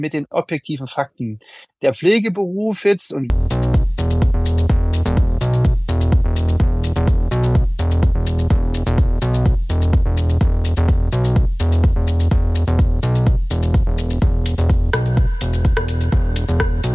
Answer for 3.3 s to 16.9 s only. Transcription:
Already playing: E1
3.50 B1, shaker
3.63 shaker
3.74 kick, shaker
3.98 E1, shaker
4.10 shaker
4.22 kick, shaker
4.34 E1
4.46 shaker
4.58 shaker
4.70 E1, kick, shaker
4.93 shaker
5.05 E1, shaker
5.17 kick, shaker
5.41 B1, shaker
5.53 shaker
5.65 kick, shaker
5.88 E1, shaker
6.01 shaker
6.12 kick, shaker
6.24 E1
6.36 shaker
6.48 shaker
6.60 E1, kick, shaker
6.84 shaker
6.96 E1, shaker
7.07 kick, shaker
7.31 B1, shaker
7.43 shaker
7.55 kick, shaker
7.79 E1, shaker
7.91 shaker
8.03 kick, shaker
8.15 E1
8.27 shaker
8.39 shaker
8.50 E1, kick, shaker
8.74 shaker
8.86 E1, shaker
8.98 kick, shaker
9.22 B1, shaker
9.34 shaker
9.46 kick, shaker
9.69 E1, shaker
9.82 shaker
9.93 kick, shaker
10.05 E1
10.17 shaker
10.29 shaker
10.41 E1, kick, shaker
10.65 shaker
10.77 E1, shaker
10.89 kick, shaker
11.12 B1, shaker
11.24 shaker
11.36 kick, shaker
11.60 E1, shaker
11.72 shaker
11.84 kick, shaker
11.96 E1
12.07 shaker
12.20 shaker
12.31 E1, kick, shaker
12.55 shaker
12.67 E1, shaker
12.79 kick, shaker
13.03 B1, shaker
13.15 shaker
13.27 kick, shaker
13.50 E1, shaker
13.63 shaker
13.74 kick, shaker
13.86 E1
13.98 shaker
14.10 shaker
14.22 E1, kick, shaker
14.46 closed hi-hat, shaker
14.58 E1, shaker
14.70 kick, shaker
14.93 B1, cross-stick, closed hi-hat, shaker
15.06 shaker
15.17 kick, shaker
15.41 E1, closed hi-hat, shaker
15.53 shaker
15.65 kick, shaker
15.77 E1, cross-stick
15.88 closed hi-hat, shaker
16.01 shaker
16.12 E1, kick, shaker
16.36 closed hi-hat, shaker
16.48 E1, shaker
16.60 kick, cross-stick, shaker
16.84 B1, closed hi-hat, shaker

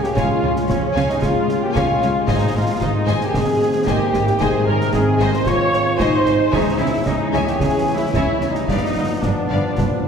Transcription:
Already playing: C#3 G#3 C#4 G#4
0.00 G4 C#5 G5, snare
0.05 A#3
0.15 C#2 C#3 G#3 F4 C#5 F5 G#5, concert bass drum, snare
0.34 C#4
0.42 C#2 C#3 C#5 F5 G#5
0.51 G#4
0.56 snare
0.68 C#2 C#3 F3 C#4 C#5 F5, concert bass drum, snare
0.86 G#4
0.94 C#2 C#3 C#5 F5 G#5, snare
1.04 C#5
1.09 G3 D#4 D#5, snare
1.21 C#2 C#3 G#3 F4 C#5 F5 G#5, concert bass drum, snare
1.40 C#4
1.49 snare
1.58 G#4 G5
1.63 A#3 G4
1.74 C#2 C#3 G#3 F4 C#5 F5 G#5, concert bass drum, snare
1.93 G#4
2.00 C#2 C#3 C#5 F5 G#5, snare
2.10 C#5
2.27 G#1 G#2 C3 D#3 G#3 D#4 C5 D#5 G#5, concert bass drum, snare, crash
2.47 G#3
2.53 G#1 G#2 G#3 F4 C5 D#5 F5 G#5
2.64 C4
2.81 G#1 G#2 G#3 D#4 G#4 C5 D#5, concert bass drum, snare
2.99 D#5
3.07 G#1 G#2 C5 D#5 G#5, snare
3.21 A#3 G4 G5, snare
3.34 G#1 G#2 D#3 C4 G#4 C5 D#5 G#5, concert bass drum, snare
3.52 G#3
3.86 G#1 G#2 A#3 G4 G#4 C5 D#5 G5 G#5, concert bass drum, snare
4.13 G#1 G#2 C5 D#5 G#5, snare
4.27 snare
4.40 G#1 G#2 C4 G#4 C5 D#5 G#5, concert bass drum, snare
4.58 G#3
4.67 G#1 G#2 C#4 A#4 C5 D#5 G#5 A#5
4.81 snare
4.92 G#1 G#2 C4 G#4 C5 D#5 G#5, concert bass drum, snare
5.20 G#1 G#2 C5 D#5 G#5, snare
5.33 D#4 C5 C6, snare
5.46 G#1 G#2 D#3 F4 C5 C#5 D#5 G#5 C#6, concert bass drum, snare
5.64 G#3
5.73 snare
5.82 C5
5.99 G#1 G#2 D#4 G#4 C5 D#5 G#5 C6, concert bass drum, snare
6.26 G#1 G#2 C5 D#5 G#5, snare
6.51 C#2 C#3 E3 G#3 C#4 D#4 C#5 D#5 E5 G#5, concert bass drum, snare
6.70 G#3
6.79 C#2 C#3 G#3 E4 C#5 E5 G#5
6.87 C#5
7.05 C#2 C#3 G#3 D#4 G#4 C#5 D#5 E5, concert bass drum, snare
7.23 C#5
7.33 C#2 C#3 C#5 E5 G#5, snare
7.41 E4
7.46 A#3 G4 G5, snare
7.58 C#2 C#3 C#4 G#4 E5 G#5, concert bass drum, snare
7.62 C#5
7.77 G#3
7.95 G#3 E4 C#5 E5
8.13 C#2 C#3 G#3 E4 G#4 C#5 E5 G#5, concert bass drum, snare
8.31 C#5
8.41 C#2 C#3 C#5 E5 G#5, snare
8.49 G3 D#4 E4 D#5
8.55 snare
8.67 G1 G2 F3 B3 D#4 B4 D5 D#5 F5, concert bass drum, snare
8.86 B3
8.96 G1 G2 B4 D5 F5
9.05 D5
9.22 G1 G2 F3 D4 B4 D5, concert bass drum, snare
9.41 D5
9.50 G1 G2 B4 D5 F5
9.59 F4
9.77 G1 G2 D3 B4 D5 F5, concert bass drum, snare
9.95 B3

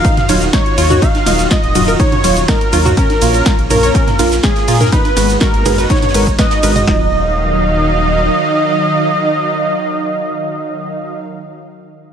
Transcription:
Already playing: D#3 D#4 F4 F#4 F5
0.05 D#4, kick, closed hi-hat, cabasa
0.17 snare, closed hi-hat, mid tom
0.29 D#1 F#3 F4 C#5, closed hi-hat, open hi-hat, ride, high conga, cabasa
0.42 snare, closed hi-hat, cabasa
0.53 D#4 C#5, kick, snare, closed hi-hat, cabasa
0.66 closed hi-hat
0.78 D#2 F#3 F4 C#5, closed hi-hat, open hi-hat, ride, cabasa
0.90 F#4, closed hi-hat, mid tom, high conga, cabasa
1.02 D#4 F5, kick, closed hi-hat, cabasa
1.15 snare, closed hi-hat, high conga
1.26 D#1 F#3 F4 D#5, snare, closed hi-hat, open hi-hat, ride, cabasa
1.39 snare, closed hi-hat, cabasa
1.50 F4 D#5, kick, snare, closed hi-hat, cabasa
1.63 D#1, closed hi-hat
1.75 D#1 F#3 F4 F#4 D#5, closed hi-hat, mid tom, open hi-hat, ride, high conga, cabasa
1.88 A#4, closed hi-hat, cabasa
2.00 D#4 C#5, kick, closed hi-hat, open hi-hat, cabasa
2.12 closed hi-hat, mid tom, high conga
2.24 D#1 F#3 F4 C#5, closed hi-hat, open hi-hat, ride, cabasa
2.37 closed hi-hat, cabasa
2.48 D#4 A#4, kick, snare, closed hi-hat, cabasa
2.61 closed hi-hat
2.73 D#2 F#3 F4 C#5, closed hi-hat, open hi-hat, ride, high conga, cabasa
2.85 F#4, closed hi-hat, mid tom, cabasa
2.97 A#3 C#4 A#4, kick, closed hi-hat, cabasa
3.10 snare, closed hi-hat, high conga
3.21 A#1 A#2 A#3 F4 C#5, closed hi-hat, open hi-hat, ride, cabasa
3.34 closed hi-hat, cabasa
3.45 F4, kick, snare, closed hi-hat, cabasa
3.59 A#1, closed hi-hat
3.70 A#1 A#2 A#3 F4 A#4 C#5, closed hi-hat, mid tom, open hi-hat, ride, high conga, cabasa
3.83 C#5, closed hi-hat, cabasa
3.95 C#4, kick, closed hi-hat, cabasa
4.07 snare, closed hi-hat, mid tom
4.19 A#1 A#2 A#3 F4 A#4, snare, closed hi-hat, open hi-hat, ride, high conga, cabasa
4.32 snare, closed hi-hat, cabasa
4.43 C#4 G#4, kick, snare, closed hi-hat, cabasa
4.56 snare, closed hi-hat
4.68 A#2 A#3 F4 A#4, snare, closed hi-hat, open hi-hat, ride, cabasa
4.74 snare, closed hi-hat
4.80 A#4, snare, closed hi-hat, mid tom, high conga, cabasa
4.86 snare, closed hi-hat
4.92 G#3 B3 D#4 F#4 B4, kick, closed hi-hat, cabasa
5.05 snare, closed hi-hat, high conga
5.17 G#1 G#2 G#3 F#4 B4, snare, closed hi-hat, open hi-hat, ride, cabasa
5.29 snare, closed hi-hat, cabasa
5.40 F#4 A#4, kick, snare, closed hi-hat, cabasa
5.54 G#1, closed hi-hat
5.65 G#1 G#2 G#3 F#4 G#4 B4, closed hi-hat, mid tom, open hi-hat, ride, high conga, cabasa
5.78 B4, snare, closed hi-hat, cabasa
5.89 D#4 C#5, kick, snare, closed hi-hat, cabasa
5.96 snare, closed hi-hat
6.02 snare, closed hi-hat, mid tom, high conga
6.09 snare, closed hi-hat
6.14 G#1 G#2 G#3 F#4 A#4 B4, snare, closed hi-hat, open hi-hat, ride, cabasa
6.27 kick, closed hi-hat, cabasa
6.39 B4 D#5, kick, snare, closed hi-hat, cabasa
6.51 snare, closed hi-hat
6.63 G#1 G#3 F#4 A#4 B4, open hi-hat, ride, high conga, cabasa
6.76 D#5, closed hi-hat, mid tom, cabasa
6.87 D#1 D#3 F#3 D#4 F4 D#5 F5, kick, snare

